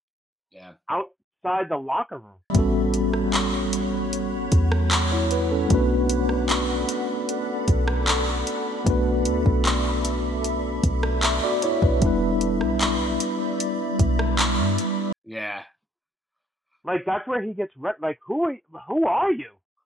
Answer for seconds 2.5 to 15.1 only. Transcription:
Already playing: ambient pad G3
2.53 808-style bass A1, tine electric piano G3 B3 C#4, ambient pad C#5 F#5 B5, kick, closed hi-hat
2.57 tine electric piano F#4 A4
2.94 closed hi-hat
3.13 cross-stick
3.34 clap, closed hi-hat
3.73 closed hi-hat
4.13 closed hi-hat
4.52 808-style bass E2, kick, closed hi-hat
4.72 cross-stick
4.91 clap, closed hi-hat
5.12 tine electric piano E4 C#5
5.31 tine electric piano B4, closed hi-hat
5.52 tine electric piano C#4 A4
5.69 808-style bass B1, tine electric piano A3 B3 D4, ambient pad A4 D5, kick, closed hi-hat
5.73 tine electric piano F#4 B4
6.09 closed hi-hat
6.29 cross-stick
6.49 clap, closed hi-hat
6.89 closed hi-hat
7.29 closed hi-hat
7.68 808-style bass B1, kick, closed hi-hat
7.88 cross-stick
8.08 clap, closed hi-hat
8.47 closed hi-hat
8.85 808-style bass B1, tine electric piano A3 B3 D4, ambient pad E5, kick, closed hi-hat
8.89 tine electric piano F#4 B4
9.25 808-style bass D2, closed hi-hat
9.46 808-style bass B1, kick
9.65 clap, closed hi-hat
10.05 closed hi-hat
10.44 closed hi-hat
10.84 808-style bass B1, kick, closed hi-hat
11.03 cross-stick
11.23 tine electric piano E5, clap, closed hi-hat
11.44 tine electric piano F#4 D5
11.62 tine electric piano E4 C#5, closed hi-hat
11.82 808-style bass B1, tine electric piano D4 B4, kick
12.00 808-style bass E1, tine electric piano G3 B3 D4, ambient pad G3 D5, kick, closed hi-hat
12.05 tine electric piano E4 B4
12.41 closed hi-hat
12.61 808-style bass B1, cross-stick
12.81 clap, closed hi-hat
13.20 closed hi-hat
13.60 closed hi-hat
13.99 808-style bass B1, kick, closed hi-hat
14.19 cross-stick
14.39 clap, closed hi-hat
14.59 808-style bass G2
14.78 closed hi-hat

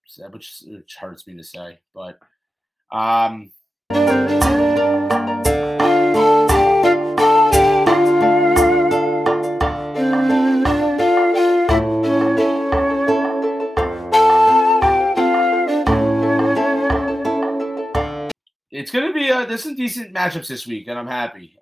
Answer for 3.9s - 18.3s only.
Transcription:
Already playing: nylon-string guitar G2 A#3
3.90 pan flute D4, charango A#4 D5 A#5, quena D5
4.07 nylon-string guitar D3, pan flute C4, charango G4 A#4 D5 G5 A#5, quena C5, shaker
4.26 pan flute D4, quena D5
4.41 nylon-string guitar A#3, pan flute D4, charango A#4 D5 G5 A#5, quena D5, bombo rim, bombo low, shaker
4.58 charango A#4 D5 A#5
4.76 nylon-string guitar D4, charango A#4 D5 G5 A#5
4.94 bombo rim
5.10 nylon-string guitar A#3, charango A#4 D5 G5 A#5, bombo rim, shaker
5.27 charango A#4 D5 A#5
5.45 nylon-string guitar D3, charango A4 D5 F5, bombo low, shaker
5.63 bombo rim
5.79 nylon-string guitar D4, pan flute F4, charango A4 D5 F5, quena G5, bombo rim
5.86 quena F5
5.96 charango D5 F5
6.14 nylon-string guitar A3, charango A4 D5 F5, pan flute A4, quena C6, shaker
6.20 quena A5
6.47 nylon-string guitar D4, pan flute G4, charango A4 D5 F5, quena A5, bombo rim, bombo low, shaker
6.54 quena G5
6.66 charango D5 F5, bombo rim
6.83 nylon-string guitar F4, pan flute F4, charango A4 D5 F5, quena F5
7.01 bombo rim
7.17 nylon-string guitar D4, charango A4 D5 F5, pan flute A4, quena A5, bombo rim, shaker
7.35 charango D5 F5
7.51 nylon-string guitar D3, pan flute G4, charango A4 D5 F5, quena G5, bombo low, shaker
7.86 nylon-string guitar F4, pan flute F4, charango A4 D5 F5, quena F5, bombo rim
8.04 charango D5 F5, bombo rim, shaker
8.21 nylon-string guitar A3, charango A4 D5 F5, bombo rim
8.40 bombo rim
8.56 nylon-string guitar F4, charango A4 D5 F5, bombo rim, bombo low, shaker
8.73 charango D5 F5, bombo rim
8.91 charango A4 D5 F5, nylon-string guitar A4, shaker
9.26 nylon-string guitar F4, charango A4 D5 F5, bombo rim
9.43 charango D5 F5, bombo rim, shaker
9.60 nylon-string guitar D3, charango A4 D5 F5, bombo rim, bombo low
9.95 pan flute C4, charango A4 D5 F5, quena C5
10.12 charango D5 F5, bombo rim
10.28 nylon-string guitar D4 F4 A4, charango A4 D5 F5
10.48 bombo rim
10.64 pan flute D4, charango A4 D5 F5, quena D5, bombo rim, bombo low
10.81 charango D5 F5
10.98 nylon-string guitar D4 F4 A4, pan flute F4, charango A4 D5 F5, quena F5, bombo rim
11.17 bombo rim
11.33 pan flute F4, charango A4 D5 F5, quena G5, bombo rim
11.37 quena F5
11.50 charango D5 F5
11.67 nylon-string guitar A2, charango E4 A4 E5 A5, pan flute E4, quena E5, bombo rim, bombo low
12.03 pan flute C#4, charango E4 A4 E5 A5, quena C#5
12.20 charango E4 A4 A5, bombo rim
12.37 nylon-string guitar C#4 E4 A4, pan flute C#4, charango E4 A4 C#5 E5 A5, quena C#5
12.56 bombo rim
12.72 charango E4 A4 E5 A5, bombo rim, bombo low
12.89 charango E4 A4 A5
13.06 nylon-string guitar C#4 E4 A4, charango E4 A4 E5 A5, bombo rim
13.25 bombo rim
13.42 charango E4 A4 E5 A5, bombo rim
13.60 charango E4 A4 A5
13.77 nylon-string guitar F2, charango A4 C5 F5, bombo rim, bombo low
14.12 charango A4 C5 F5, pan flute A4, quena A5
14.29 charango C5 F5, bombo rim
14.46 nylon-string guitar C4 F4 A4, charango A4 C5 F5
14.65 bombo rim
14.81 pan flute G4, charango A4 C5 F5, quena G5, bombo rim, bombo low
14.99 charango C5 F5
15.15 nylon-string guitar C4 F4 A4, pan flute F4, charango A4 C5 F5, quena G5, bombo rim
15.19 quena F5
15.34 bombo rim
15.52 charango A4 C5 F5, bombo rim
15.67 pan flute D4, charango C5 F5, quena D5
15.85 nylon-string guitar A2, pan flute C#4, charango E4 A4 E5 A5, quena C#5, bombo rim, bombo low
16.22 charango E4 A4 E5 A5
16.39 charango E4 A4 A5, bombo rim
16.55 nylon-string guitar C#4 E4 A4, charango E4 A4 C#5 E5 A5
16.73 bombo rim
16.90 charango E4 A4 E5 A5, bombo rim, bombo low
17.08 charango E4 A4 A5
17.25 nylon-string guitar C#4 E4 A4, charango E4 A4 E5 A5
17.43 bombo rim
17.60 charango E4 A4 E5 A5
17.77 charango E4 A4 A5
17.95 nylon-string guitar D3, charango A4 D5 F5, bombo rim, bombo low

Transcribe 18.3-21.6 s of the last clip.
it's going to be uh, there's some decent matchups this week, and I'm happy.